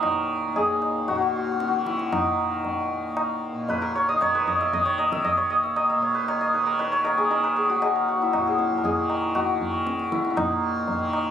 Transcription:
Already playing: D#2 A#2 D#3 C#4 D#4 F#4 G#4 A#4 B4
0.03 tabla na, tabla ge
0.47 D#2
0.56 G#4, tabla tin, tabla ge
0.82 tabla na
1.08 A#2 F#4, tabla tin, tabla ge
1.15 F#4
1.22 F#4
1.29 F#4
1.36 F#4
1.44 F#4
1.52 F#4
1.60 F#4, tabla te
1.68 D#3 F#4
1.73 F#4, tabla te
1.86 E4, tabla ke
1.99 tabla te
2.12 D#4, tabla na, tabla ge
2.32 D#3
2.65 tabla tin, tabla ge
2.91 D#2
3.17 tabla na
3.52 A#2
3.69 B4, tabla tin, tabla ge
3.82 A#4
3.95 C#5
4.09 D#5
4.13 D#3
4.21 C#5, tabla na, tabla ge
4.35 B4
4.47 D#5, tabla ge
4.61 E5
4.73 D#3 D#5, tabla tin, tabla ge
4.86 C#5
4.98 D#5, tabla na
5.12 E5, tabla ke
5.25 D#5, tabla tin, tabla ge
5.34 D#2 C#5
5.50 D#5
5.64 E5
5.76 D#5, tabla na
5.90 E5
5.95 A#2
6.02 C#5
6.15 B4
6.28 C#5, tabla na
6.41 D#5
6.54 D#3 B4
6.67 A#4
6.79 B4, tabla tin
6.92 C#5
7.04 A#4, tabla na
7.16 D#3 G#4
7.31 A#4, tabla tin
7.44 B4
7.56 G#4
7.70 F#4
7.75 D#2
7.82 G#4, tabla na
7.96 A#4
8.08 F#4
8.22 E4
8.33 A#2 F#4, tabla na, tabla ge
8.47 G#4
8.59 tabla te
8.72 tabla ge
8.78 A#4
8.84 G#4, tabla tin, tabla ge
8.94 D#3
9.10 tabla na
9.35 F#4, tabla na, tabla ge
9.55 D#3
9.61 tabla ge
9.87 tabla te
9.99 tabla te
10.12 D#2 E4, tabla ke
10.25 tabla te
10.30 E4
10.36 A#2 D#4, tabla na, tabla ge
10.88 tabla tin, tabla ge
10.96 D#3
11.13 tabla na

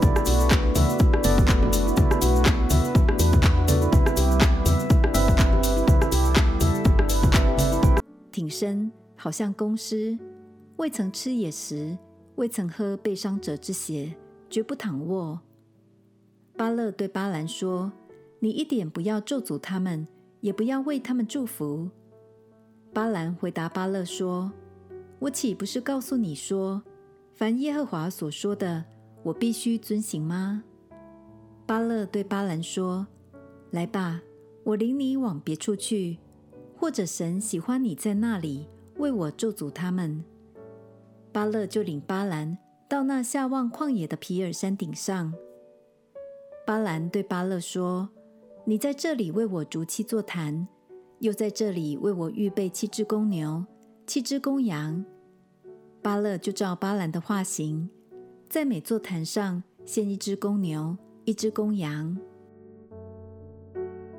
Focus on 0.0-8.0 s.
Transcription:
Already playing: D4
0.02 B1 A3 B3 E4 F#4 A4 B4 D5, kick, high conga, cabasa
0.16 cross-stick, cabasa
0.25 B1 F#4, open hi-hat, cabasa
0.40 cabasa
0.51 B3, kick, cross-stick, clap, cabasa
0.75 D2 E5, open hi-hat, high conga, low conga, cabasa
0.90 cabasa
0.99 E4, kick, high conga, cabasa
1.13 D4, cross-stick
1.24 F#1 B3 A4 B4 D5, open hi-hat, high conga, cabasa
1.38 kick, low conga, cabasa
1.48 kick, clap, cabasa
1.62 F#4, low conga
1.73 open hi-hat, cabasa
1.86 E4, cabasa
1.97 B1 B3 E4 A4 D5, kick, high conga, cabasa
2.11 cross-stick, cabasa
2.22 B1 F#4, open hi-hat, cabasa
2.36 cabasa
2.46 B3, kick, cross-stick, clap, cabasa
2.70 D2 E5, open hi-hat, high conga, low conga, cabasa
2.85 cabasa
2.95 E4, kick, high conga, low conga, cabasa
3.09 D4, cross-stick
3.19 E2 B4, open hi-hat, cabasa
3.33 kick, high conga, cabasa
3.44 kick, clap, cabasa
3.58 F#4
3.68 B3 A4 D5, open hi-hat, high conga, cabasa
3.82 E4, cabasa
3.92 C2 G3 C4 E4 B4 E5, kick, high conga, cabasa
4.06 cross-stick, cabasa
4.17 C2 G4, open hi-hat, cabasa
4.31 cabasa
4.41 B3, kick, cross-stick, clap, cabasa
4.65 E2 E5, open hi-hat, high conga, low conga, cabasa
4.79 cabasa
4.90 E4, kick, high conga, cabasa
5.04 D4, cross-stick
5.14 G1 C4 B4 E5, open hi-hat, high conga, cabasa
5.28 kick, low conga, cabasa
5.39 kick, clap, cabasa
5.53 G4, low conga
5.63 open hi-hat, cabasa
5.77 E4, cabasa
5.87 C2 C4 E4 A4 B4 E5, kick, high conga, cabasa
6.02 cross-stick, cabasa
6.12 C2 G4, open hi-hat, cabasa
6.25 cabasa
6.36 B3, kick, cross-stick, clap, cabasa
6.60 E2 E5, open hi-hat, high conga, low conga, cabasa
6.75 cabasa
6.85 G1 E4, kick, high conga, low conga, cabasa
6.99 D4, cross-stick
7.09 B4, open hi-hat, cabasa
7.23 kick, high conga, cabasa
7.34 C4 B4 E5, kick, clap, cabasa
7.48 G4
7.57 open hi-hat, high conga, cabasa
7.72 E4, cabasa
7.83 A1 C4 E4 B4 G5, kick, high conga, cabasa
7.97 cross-stick

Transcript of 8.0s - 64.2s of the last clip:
挺身好像公狮，未曾吃野食，未曾喝被伤者之血，绝不躺卧。巴勒对巴兰说：“你一点不要咒诅他们，也不要为他们祝福。”巴兰回答巴勒说：“我岂不是告诉你说，凡耶和华所说的，我必须遵行吗？”巴勒对巴兰说：“来吧，我领你往别处去，或者神喜欢你在那里为我咒诅他们。”巴勒就领巴兰到那下望旷野的皮尔山顶上。巴兰对巴勒说：“你在这里为我筑七座坛。”又在这里为我预备七只公牛，七只公羊。巴勒就照巴兰的话行，在每座坛上献一只公牛，一只公羊。